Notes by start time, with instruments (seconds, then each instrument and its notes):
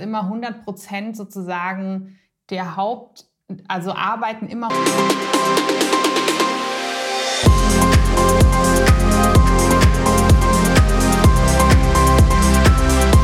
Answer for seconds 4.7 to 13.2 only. Already playing: analog synth pad C2 C3 E4 G4, supersaw synth E3 G3 C4 G4 C5, grand piano C6, riser
4.74 closed hi-hat
4.86 snare, open hi-hat
4.98 supersaw synth E3 G3 C4 G4 C5, grand piano C6, closed hi-hat
5.10 kick, snare, closed hi-hat
5.22 closed hi-hat
5.33 supersaw synth E3 G3 C4 G4 C5, grand piano C6, snare, open hi-hat
5.45 closed hi-hat
5.57 analog synth pad D#2 A#2 C4, supersaw synth D#3 G3 C4 G4 C5, grand piano C6, kick, snare, closed hi-hat
5.69 snare, closed hi-hat
5.81 snare, open hi-hat
5.92 supersaw synth D#3 G3 C4 G4 C5, grand piano C6, snare, closed hi-hat
6.04 supersaw synth D#3 G3 C4 G4 C5, kick, snare, closed hi-hat
6.16 snare, closed hi-hat
6.28 snare, open hi-hat
6.40 supersaw synth D#3 G3 C4 G4 C5, grand piano C6, snare, closed hi-hat
6.51 reverse cymbal
7.46 detuned saw bass F1, supersaw synth F3 G#3 C4 G4 C5, analog synth pad G#3 F4 C5 G5, grand piano C6, kick, closed hi-hat, crash, cabasa
7.58 closed hi-hat, cabasa
7.70 open hi-hat
7.81 detuned saw bass F1, supersaw synth F3 G#3 C4 G4 C5, grand piano C6, closed hi-hat, cabasa
7.93 kick, clap, closed hi-hat, cabasa
8.05 closed hi-hat, cabasa
8.17 detuned saw bass F1, supersaw synth F3 G#3 C4 G4 C5, grand piano C6, open hi-hat
8.29 closed hi-hat, cabasa
8.41 kick, closed hi-hat, cabasa
8.52 detuned saw bass F1, supersaw synth F3 G#3 C4 G4 C5, grand piano C6, closed hi-hat, cabasa
8.64 open hi-hat
8.76 closed hi-hat, cabasa
8.87 detuned saw bass F1, supersaw synth F3 G#3 C4 G4 D#5, grand piano D#6, kick, clap, closed hi-hat, cabasa
9.00 closed hi-hat, cabasa
9.11 open hi-hat
9.23 closed hi-hat, cabasa
9.35 detuned saw bass F1, supersaw synth F3 G#3 C4 G4 C5, analog synth pad A#4, grand piano C6, kick, closed hi-hat, cabasa
9.47 clap, closed hi-hat, cabasa
9.59 open hi-hat
9.70 detuned saw bass F1, supersaw synth F3 G#3 C4 G4 C5, grand piano C6, closed hi-hat, cabasa
9.82 kick, clap, closed hi-hat, cabasa
9.94 closed hi-hat, cabasa
10.06 detuned saw bass F1, supersaw synth F3 G#3 C4 G4 C5, grand piano C6, open hi-hat
10.18 closed hi-hat, cabasa
10.30 kick, closed hi-hat, cabasa
10.41 detuned saw bass F1, supersaw synth F3 G#3 C4 G4 C5, grand piano C6, closed hi-hat, cabasa
10.53 open hi-hat
10.65 closed hi-hat, cabasa
10.76 detuned saw bass F1, supersaw synth F3 G#3 C4 G4 D#5, grand piano D#6, kick, clap, closed hi-hat, cabasa
10.89 closed hi-hat, cabasa
11.00 open hi-hat
11.12 closed hi-hat, cabasa
11.24 detuned saw bass C2, supersaw synth E3 G3 C4 G4 C5, analog synth pad E4 G4 C5, grand piano C6, kick, closed hi-hat, cabasa
11.36 closed hi-hat, cabasa
11.48 open hi-hat
11.59 detuned saw bass C2, supersaw synth E3 G3 C4 G4 C5, grand piano C6, closed hi-hat, cabasa
11.71 kick, clap, closed hi-hat, cabasa
11.83 closed hi-hat, cabasa
11.95 detuned saw bass C2, supersaw synth E3 G3 C4 G4 C5, grand piano C6, open hi-hat
12.07 closed hi-hat, cabasa
12.18 kick, closed hi-hat, cabasa
12.30 detuned saw bass C2, supersaw synth E3 G3 C4 G4 C5, grand piano C6, closed hi-hat, cabasa
12.42 open hi-hat
12.54 closed hi-hat, cabasa
12.66 detuned saw bass C2, supersaw synth E3 G3 C4 G4 E5, grand piano E6, kick, clap, closed hi-hat, cabasa
12.78 closed hi-hat, cabasa
12.89 open hi-hat
13.01 closed hi-hat, cabasa
13.13 detuned saw bass D#1, supersaw synth D#3 A#3 C4 G4 C5, analog synth pad D#4 A#4, grand piano C6, kick, closed hi-hat, cabasa